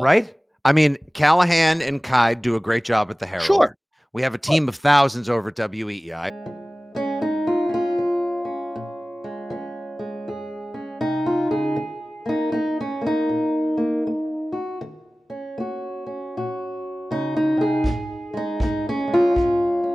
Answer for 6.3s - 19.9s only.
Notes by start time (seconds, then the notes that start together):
Already playing: G#3 C#4
6.46 F3
6.95 G#3 C#4
7.21 F2 D#4
7.47 F4
7.69 C#4
7.74 F4
7.98 F3
8.45 C#4
8.76 A#2
9.24 G#3
9.50 F3 C#4
9.99 G#3
10.28 F2 G#4
10.74 C#4
11.01 C3 D#4
11.26 F4
11.51 C#3 G#4
11.76 D#3
12.26 A#3 D#4
12.52 A#3 D#4
12.80 C#4
13.01 A#3
13.06 D#4
13.29 A#2
13.77 A#3
14.07 A#3
14.52 F#4
14.81 D#3
15.30 C#4
15.58 A#3 F#4
16.07 C#4
16.37 A#2 F#4
17.11 C#3 D#4
17.37 D#4
17.57 C3 G#4
17.84 A#2, kick
18.34 G#3 D#4
18.60 F3 D#4, kick
18.89 C#4
19.08 G#3
19.14 F4
19.35 F2 C#4, kick
19.83 C#4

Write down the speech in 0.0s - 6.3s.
Right? I mean, Callahan and Kai do a great job at the Herald. Sure. We have a team of thousands over at WEEI.